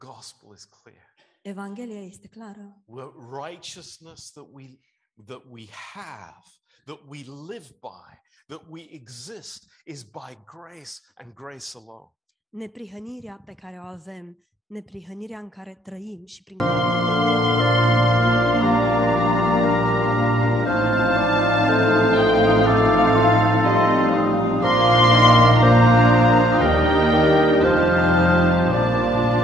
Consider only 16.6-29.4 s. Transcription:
Already playing: A#1 A#2 F3 A#3 D4 F4 F5 C6 D6
16.60 D4
16.83 A#3
17.09 D3 D4
17.34 A#3
17.58 F3 D4 D5 F6
17.85 F4
18.09 A#3 F6
18.35 D4
18.60 F3 G3 D5 A#5 D6
18.85 A#3
19.11 D4 D6
19.38 A#3
19.64 D4 A#4
19.90 F4
20.17 A#3
20.42 D4
20.66 A1 A2 F3 C4 D#4 F4 C5 F5 A5 F6
20.93 C4
21.16 D#4 D5
21.45 C4
21.67 A3 D#4 C5 F6
21.94 F4
22.17 C4 G5 D#6
22.44 D#4
22.66 A2 A3 A4 F5 D6
22.92 C4
23.15 D#4 C6
23.64 G3 D#4 D#5 C6
23.90 F4
24.13 C4 D#6
24.39 D#4
24.62 A#1 A#2 F3 A#3 D4 F4 A#4 F5 C6 D6
24.87 A#3
25.13 D#3 D4
25.38 A#3
25.59 A#3 D4 F4 C5 F5 D6
25.63 F3 A#5
25.87 F4
26.09 A#3 D#6
26.37 D4
26.59 D#2 D#3 G3 A#3 D#4 G4 A#4 D5
26.64 G5
26.88 D4
27.13 D#3 G4
27.39 D4
27.63 F1 F2 F3 D#4 G4 C5 A5 F6
27.93 C4
28.19 D#4 C5
28.46 C4
28.71 A#1 A#2 F3 D4 F4 D5 A5 D6
28.82 A#2
28.89 A#2
29.03 A#2 A#3
29.14 A#2
29.23 A#2
29.31 A#2 D4

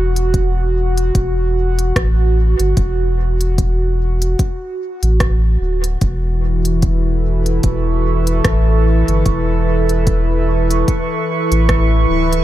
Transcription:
Already playing: E1 F#4
0.16 closed hi-hat
0.34 kick, closed hi-hat
0.98 closed hi-hat
1.15 E1, kick, closed hi-hat
1.79 closed hi-hat
1.96 A1, kick, cross-stick, closed hi-hat
2.59 G1, closed hi-hat
2.77 E1, kick, closed hi-hat
3.41 closed hi-hat
3.58 kick, closed hi-hat
4.22 closed hi-hat
4.39 kick, closed hi-hat
5.03 A1, closed hi-hat
5.20 kick, cross-stick, closed hi-hat
5.61 D1
5.84 closed hi-hat
6.01 E1 E3 C#6, kick, closed hi-hat
6.65 E4, closed hi-hat
6.81 B4, kick, closed hi-hat
6.91 A4
7.44 E5, closed hi-hat
7.63 E1, kick, closed hi-hat
8.27 closed hi-hat
8.45 A1, kick, cross-stick, closed hi-hat
9.08 G1, closed hi-hat
9.26 E1, kick, closed hi-hat
9.89 closed hi-hat
10.07 kick, closed hi-hat
10.71 closed hi-hat
10.88 kick, closed hi-hat
11.52 A1, closed hi-hat
11.69 kick, cross-stick, closed hi-hat
12.10 D1
12.33 closed hi-hat

